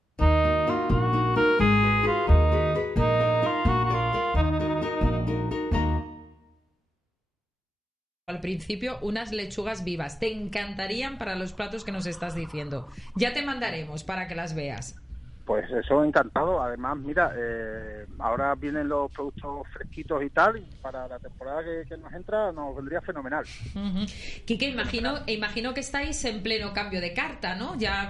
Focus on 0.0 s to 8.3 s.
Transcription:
0.19 0.66 D#2 medium
0.19 0.66 D#3 soft
0.19 0.71 D#4 medium
0.44 0.66 A#3 soft
0.44 0.66 D#4 soft
0.44 0.66 F#4 soft
0.67 0.88 A#3 soft
0.67 1.05 D#4 soft
0.67 0.90 F4 medium
0.67 1.06 F#4 soft
0.89 1.35 A#1 medium
0.89 1.12 A#3 soft
0.89 1.34 F#4 medium
1.13 1.34 A#3 soft
1.13 1.35 D#4 soft
1.13 1.35 F#4 soft
1.35 1.54 A#3 soft
1.35 1.54 D#4 soft
1.35 1.54 F#4 soft
1.35 1.58 A#4 loud
1.59 2.05 G#1 medium
1.59 2.05 G#3 medium
1.59 2.04 G#4 medium
1.82 2.02 F#4 soft
1.82 2.02 G#4 soft
1.82 2.03 B4 soft
2.03 2.42 F#4 soft
2.03 2.42 G#4 soft
2.03 2.43 B4 soft
2.07 2.27 F4 medium
2.27 2.73 D#2 medium
2.27 2.73 D#3 soft
2.27 2.77 D#4 medium
2.52 2.73 F#4 soft
2.52 2.74 G#4 soft
2.52 2.74 B4 soft
2.75 2.92 F#4 soft
2.75 2.93 G#4 soft
2.75 2.93 B4 soft
2.96 3.41 A#1 medium
2.96 3.42 A#3 medium
2.96 3.48 D#4 medium
3.19 3.41 D#4 soft
3.19 3.42 F4 soft
3.19 3.42 A#4 soft
3.42 3.60 D#4 soft
3.42 3.61 F4 soft
3.42 3.61 A#4 medium
3.47 3.70 F4 medium
3.65 4.10 A#1 medium
3.65 4.11 A#3 soft
3.65 3.84 F#4 medium
3.85 3.95 F#4 medium
3.90 4.12 F4 soft
3.90 4.36 F4 medium
3.90 4.13 A#4 soft
3.90 4.13 D5 soft
4.13 4.30 F4 soft
4.13 4.31 A#4 soft
4.13 4.31 D5 soft
4.34 4.79 D#2 medium
4.34 4.80 D#3 soft
4.34 4.42 D#4 medium
4.43 4.50 D#4 soft
4.51 4.58 D#4 soft
4.60 4.66 D#4 soft
4.60 4.81 D#4 soft
4.60 4.80 F#4 soft
4.60 4.81 A#4 soft
4.69 4.74 D#4 soft
4.75 4.80 D#4 soft
4.81 5.19 D#4 soft
4.81 4.88 D#4 soft
4.81 5.19 F#4 soft
4.81 5.19 A#4 medium
4.90 4.95 D#4 soft
4.96 5.01 D#4 soft
5.01 5.47 A#1 medium
5.01 5.49 A#3 soft
5.01 5.10 D#4 soft
5.11 5.17 D#4 soft
5.27 5.50 D#4 soft
5.27 5.50 F#4 soft
5.27 5.50 A#4 soft
5.51 5.68 D#4 soft
5.51 5.68 F#4 soft
5.51 5.68 A#4 soft
5.71 5.95 D#2 medium
5.71 5.95 D#3 soft
5.71 5.96 A#3 soft
5.71 5.96 F#4 soft
5.71 5.96 D#5 soft
5.71 5.97 A#5 soft

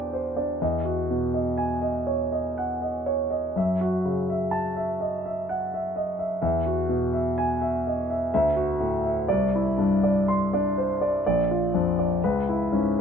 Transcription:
0.00 0.57 E2 soft
0.00 0.63 B2 soft
0.00 0.37 D4 soft
0.00 0.13 C5 soft
0.00 0.37 D5 soft
0.00 0.63 G5 soft
0.00 0.63 B5 soft
0.13 0.37 C5 soft
0.37 0.61 D4 soft
0.37 0.61 D5 soft
0.61 3.52 E2 soft
0.61 1.00 D#5 soft
0.85 1.24 F#4 soft
1.11 1.49 B2 soft
1.34 1.73 D#5 soft
1.57 1.97 G#5 soft
1.82 2.22 D#5 soft
2.07 2.32 C#5 soft
2.32 2.72 D#5 soft
2.58 2.97 F#5 soft
2.81 3.21 D#5 soft
3.06 3.31 C#5 soft
3.31 3.55 D#5 soft
3.56 6.39 F#2 soft
3.56 3.96 E5 soft
3.81 4.20 F#4 soft
4.05 4.44 C#3 soft
4.30 4.68 E5 soft
4.51 4.91 A5 soft
4.76 5.15 E5 soft
5.00 5.25 D#5 soft
5.26 5.63 E5 soft
5.49 5.87 F#5 soft
5.74 6.11 E5 soft
5.96 6.19 D#5 soft
6.19 6.40 E5 soft
6.42 8.27 E2 soft
6.42 6.80 E5 soft
6.66 7.04 F#4 soft
6.89 7.27 B2 soft
7.13 7.51 E5 soft
7.38 7.75 G#5 medium
7.61 7.98 E5 soft
7.87 8.09 D#5 soft
8.10 8.32 E5 soft
8.34 9.26 D2 soft
8.34 8.71 E5 medium
8.57 8.94 F#4 soft
8.80 9.18 A2 soft
9.06 9.29 E5 soft
9.28 11.19 C2 soft
9.28 9.67 D5 medium
9.55 9.92 E4 soft
9.78 10.16 G2 soft
9.78 10.16 D4 soft
10.03 10.41 D5 soft
10.28 10.65 C6 soft
10.53 10.90 D4 soft
10.53 10.90 D5 soft
10.78 11.00 C5 soft
11.01 11.24 D5 soft
11.26 12.20 A#1 soft
11.26 11.63 D5 medium
11.51 11.88 F4 soft
11.74 12.12 F2 soft
11.74 12.12 D4 soft
11.99 12.22 D5 soft
12.24 13.00 C#2 medium
12.24 12.62 B4 soft
12.49 12.87 E4 soft
12.72 13.00 G#2 soft
12.72 13.00 C#4 soft

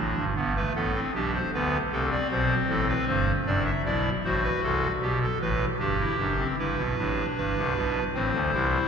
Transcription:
0.00 0.14 A1 medium
0.00 0.14 A2 medium
0.00 0.25 D4 medium
0.16 0.33 G1 medium
0.16 0.33 G2 medium
0.36 0.60 G1 medium
0.36 0.60 G2 medium
0.36 0.53 B3 medium
0.56 0.72 A3 medium
0.56 0.72 B4 medium
0.75 0.99 A1 medium
0.75 0.99 A2 medium
0.75 0.92 B3 medium
0.75 0.99 A4 medium
0.95 1.11 C4 medium
1.15 1.39 B1 medium
1.15 1.39 B2 medium
1.15 1.39 D4 medium
1.15 1.31 G4 medium
1.35 1.51 C5 medium
1.54 1.77 D2 medium
1.54 1.77 D3 medium
1.54 1.78 B3 medium
1.54 1.77 B4 medium
1.92 2.16 C2 medium
1.92 2.16 C3 medium
1.92 3.25 C4 medium
1.92 2.08 A4 medium
2.11 2.27 D5 medium
2.31 2.54 B1 medium
2.31 2.54 B2 medium
2.31 2.55 C5 medium
2.69 2.93 A1 medium
2.69 2.93 A2 medium
2.69 2.86 A4 medium
2.88 3.05 B4 medium
3.08 3.32 G1 medium
3.08 3.32 G2 medium
3.08 3.32 C5 medium
3.46 3.70 F#1 medium
3.46 3.71 F#2 medium
3.46 3.70 D4 medium
3.46 3.63 D5 medium
3.66 3.82 E5 medium
3.85 4.10 B1 medium
3.85 4.10 B2 medium
3.85 4.10 E4 medium
3.85 4.10 D5 medium
4.24 4.49 A1 medium
4.24 4.48 A2 medium
4.24 4.91 F#4 medium
4.24 4.41 C5 medium
4.44 4.60 B4 medium
4.63 4.87 C2 medium
4.63 4.87 C3 medium
4.63 4.87 A4 medium
5.02 5.26 B1 medium
5.02 5.26 B2 medium
5.02 5.18 G4 medium
5.22 5.38 A4 medium
5.41 5.65 A1 medium
5.41 5.65 A2 medium
5.41 5.65 B4 medium
5.79 6.03 G1 medium
5.79 6.04 G2 medium
5.79 5.96 D4 medium
5.79 6.47 G4 medium
6.00 6.16 E4 medium
6.19 6.43 F#1 medium
6.19 6.43 F#2 medium
6.19 6.35 D4 medium
6.39 6.55 C4 medium
6.58 6.75 G1 medium
6.58 6.75 G2 medium
6.58 6.83 E4 medium
6.58 7.26 B4 medium
6.78 6.95 B1 medium
6.78 6.95 B2 medium
6.98 7.22 A1 medium
6.98 7.22 A2 medium
6.98 7.98 D4 medium
7.37 7.54 G1 medium
7.37 7.54 G2 medium
7.37 8.04 B4 medium
7.57 7.73 C2 medium
7.57 7.73 C3 medium
7.76 8.00 B1 medium
7.76 8.00 B2 medium
8.14 8.31 A1 medium
8.14 8.31 A2 medium
8.14 8.39 C4 medium
8.14 8.87 C5 medium
8.34 8.51 D2 medium
8.34 8.51 D3 medium
8.53 8.78 C2 medium
8.53 8.78 C3 medium
8.53 8.87 E4 medium

